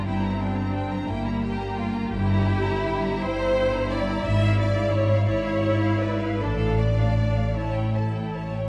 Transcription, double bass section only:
\new Staff \with { instrumentName = "Double bass section" } { \clef bass \time 12/8 \key g \dorian \tempo 4. = 57 g,,4. g,,4. g,,4. g,,4. | gis,,4. gis,,4. a,,4. a,,4. | }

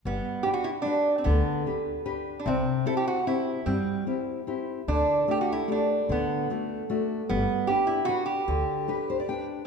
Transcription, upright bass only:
\new Staff \with { instrumentName = "Upright bass" } { \clef bass \time 3/4 \key g \major \tempo 4 = 149 g,,8 r2 r8 | d,8 r2 r8 | c,8 r2 r8 | g,8 r2 r8 |
d,8 r2 r8 | d,8 r2 r8 | g,,8 r2 r8 | d,8 r2 r8 | }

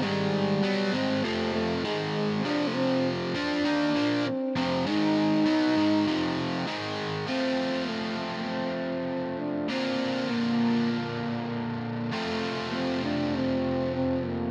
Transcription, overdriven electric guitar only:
\new Staff \with { instrumentName = "Overdriven electric guitar" } { \clef bass \time 4/4 \key f \mixolydian \tempo 4 = 99 <aes, ees aes>4 <b, ges b>8 <aes, ees aes>8 <f, c f>4 <aes, ees aes>4 | <f, c f>4. <f c' f'>8 <ees bes ees'>8 <bes, f bes>8 r8 <f, c f>8 | <aes, ees aes>4 <b, ges b>8 <aes, ees aes>8 <f, c f>4 <aes, ees aes>4 | <f a c' f'>1 |
<bes, d bes d' f'>1 | <f, c f a c' f'>1 | }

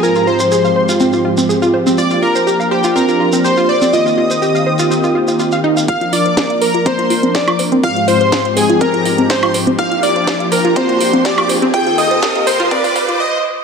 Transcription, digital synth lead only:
\new Staff \with { instrumentName = "Digital synth lead" } { \time 4/4 \key f \dorian \tempo 4 = 123 bes'8 c''2 r4. | d''8 bes'4 g'8 bes'4 c''8 d''8 | ees''2.~ ees''8 r8 | f''8 d''4 bes'8 c''4 d''8 r8 |
f''8 c''4 aes'8 bes'4 c''8 r8 | f''8 d''4 bes'8 c''4 d''8 r8 | g''8 ees''4 c''8 d''4 ees''8 r8 | }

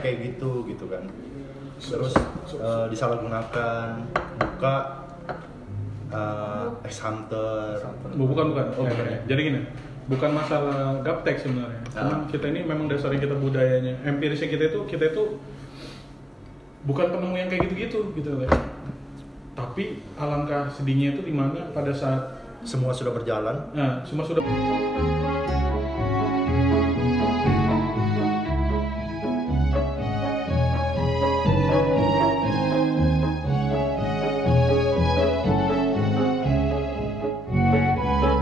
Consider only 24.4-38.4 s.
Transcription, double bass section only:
\new Staff \with { instrumentName = "Double bass section" } { \clef bass \time 2/4 \key cis \minor \tempo 4 = 120 gis,,4 dis,4 | cis,4 gis,,4 | e,,4 e,,4 | fis,,4 gis,,4 |
cis,4 gis,,4 | cis,4 gis,,4 | e,,4 e,,4 | fis,,4 g,,4 |
gis,,4 dis,4 | cis,4 gis,,4 | e,,4 e,,4 | fis,,4 gis,,4 |
cis,4 gis,,4 | \key fis \minor fis,,4 cis,4 | }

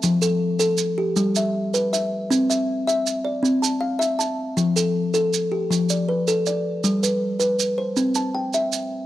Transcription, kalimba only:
\new Staff \with { instrumentName = "Kalimba" } { \time 12/8 \key g \mixolydian \tempo 4. = 106 << { a''8 a'4. r8 g'4 e''4. e''4~ | e''8 e''4. r8 d''4 a''8 f''4 a''4~ | a''8 a'4. r8 g'4 d''8 b'4 d''4~ | d''8 b'4. r8 c''4 a''8 g''4. r8 | } \\ { f4 r8 a'4 r8 g4 r8 b'4 r8 | c'4 r8 e''4 r8 c'4 r8 e''4 r8 | f4 r8 a'4 r8 f4 r8 a'4 r8 | g4 r8 b'4 r8 c'4 r8 e''4 r8 | } >> }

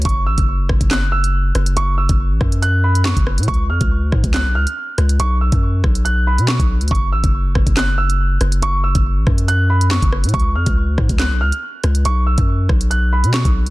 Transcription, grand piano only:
\new Staff \with { instrumentName = "Grand piano" } { \time 4/4 \key fis \minor \tempo 4 = 140 cis'''8 e'''4. fis'''8 e'''4. | cis'''8 e'''4. fis'''8 b''8 cis'''8 r8 | cis'''8 eis'''4. fis'''8 eis'''4. | cis'''8 e'''4. fis'''8 b''8 cis'''8 r8 |
cis'''8 e'''4. fis'''8 e'''4. | cis'''8 e'''4. fis'''8 b''8 cis'''8 r8 | cis'''8 eis'''4. fis'''8 eis'''4. | cis'''8 e'''4. fis'''8 b''8 cis'''8 r8 | }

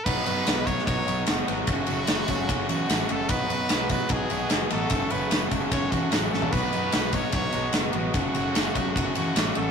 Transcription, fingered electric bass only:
\new Staff \with { instrumentName = "Fingered electric bass" } { \clef bass \time 4/4 \key b \mixolydian \tempo 4 = 148 b,,8 fis,8 b,,4 b,,8 b,,8 fis,,8 gis,,8 | fis,,8 fis,,8 fis,,8 fis,,8 fis,,8 e,8 a,,8 fis,,8 | b,,8 fis,8 b,,4 b,,8 b,,8 fis,,8 a,,8 | fis,,8 fis,,8 fis,,8 fis,,8 fis,,8 e,8 a,,8 a,,8 |
b,,8 fis,8 b,,4 b,,8 b,,8 fis,,8 a,,8 | fis,,8 fis,,8 fis,,8 fis,,8 fis,,8 e,8 a,,8 a,,8 | }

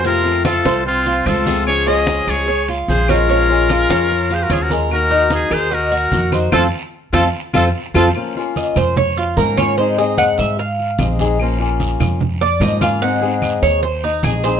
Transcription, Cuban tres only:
\new Staff \with { instrumentName = "Cuban tres" } { \time 4/4 \key bes \minor \tempo 4 = 148 c'4 f'8 c''4 f'8 c'8 aes'8~ | aes'8 des'4 aes'8 des''8 f'4 des''8 | des'4 f'8 des''4 f'8 des'8 bes'8~ | bes'8 ees'4 bes'8 ees''8 ges'4 c''8 |
<c' f' a'>8 r4 <c' f' a'>8 r8 <c' f' a'>8 r8 <c' f' a'>8 | r4 ees''8 c''8 des''8 f'8 bes'8 des''8 | c''8 ees''8 ges''8 e''8 f''4. r8 | r2 r8 d''8 ees''8 f''8 |
ges''4. des''8 c''8 ees'8 aes'8 c''8 | }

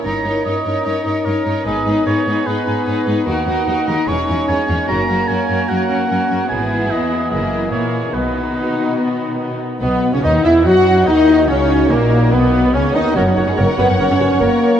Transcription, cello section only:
\new Staff \with { instrumentName = "Cello section" } { \clef bass \time 4/4 \key gis \minor \tempo 4 = 147 g,8 g,8 g,8 g,8 g,8 g,8 g,8 g,8 | gis,8 gis,8 gis,8 gis,8 gis,8 gis,8 gis,8 gis,8 | \key b \major dis,8 dis,8 dis,8 dis,8 e,8 e,8 e,8 e,8 | fis,8 fis,8 fis,8 fis,8 fis,8 fis,8 fis,8 fis,8 |
gis,4 e,4 fis,4 ais,4 | b,2.~ b,8 r8 | b,8. cis16 dis8 e8 fis4 dis4 | cis4 ais,4 b,4 cis8 dis8 |
fis,16 fis,16 fis,16 fis,16 fis,16 r16 fis,16 fis,16 fis,16 fis,16 fis,16 fis,16 fis,16 r8. | }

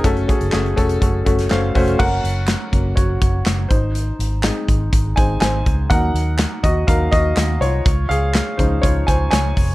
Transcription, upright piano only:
<<
  \new Staff \with { instrumentName = "Upright piano" } { \time 4/4 \key ges \lydian \tempo 4 = 123 << { r2. <a' f''>4 | <bes' ges''>2 <ges' des''>4. <ees' c''>8~ | <ees' c''>4 r4. <c'' aes''>8 <c'' aes''>4 | <bes' ges''>4. <ges' ees''>8 <bes' f''>8 <ges' ees''>4 <f' des''>8~ |
<f' des''>8 <aes' f''>4 <ees' c''>8 <f' des''>8 <c'' aes''>8 <des'' aes''>4 | } \\ { <a des' ges' a'>8 <a des' ges' aes'>8 <a des' ges' aes'>8 <a des' ges' a'>8 <a des' ges' a'>8 <a des' ges' a'>8 <a des' ges' c''>8 <a des' ges' c''>8 | r1 | r1 | r1 |
r1 | } >> }
  \new Staff \with { instrumentName = "Upright piano" } { \time 4/4 \key ges \lydian des4. r2 r8 | <ges bes des'>4. <ges bes des'>8 r2 | r4 <aes c' ees'>4. <aes c' ees'>8 r4 | <ges bes ees'>2 <ges bes ees'>8 r4. |
r4. <f aes des'>4. r4 | }
>>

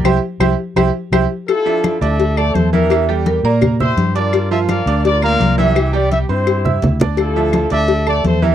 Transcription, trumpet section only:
\new Staff \with { instrumentName = "Trumpet section" } { \time 4/4 \key d \minor \tempo 4 = 168 << { r1 | a'4. e''4 d''8 c''8 bes'8~ | bes'8 r2 c''4 d''8~ | d''8 e''8 f''4 d''8 f''4 e''8~ |
e''8 d''8 e''8 c''4. r4 | a'4. e''4 d''8 c''8 bes'8 | } \\ { r1 | <e' f'>4. a'2 <d' g'>8~ | <d' g'>4. r4 g'4 <f' bes'>8~ | <f' bes'>4 <bes' d''>4 <f' bes'>8 <bes' d''>4 g'8~ |
g'4. <e' g'>2 r8 | <e' f'>4. a'2 <d' g'>8 | } >> }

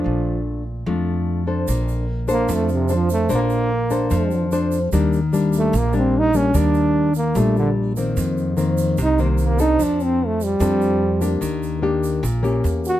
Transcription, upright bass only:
\new Staff \with { instrumentName = "Upright bass" } { \clef bass \time 4/4 \key bes \major \tempo 4 = 148 bes,,2 f,2 | bes,,2 f,2 | bes,,2 f,2 | ees,2 bes,,2 |
ees,2 bes,,2 | f,2 c,2 | f,2 f,2 | ees,2 bes,,4 e,4 | }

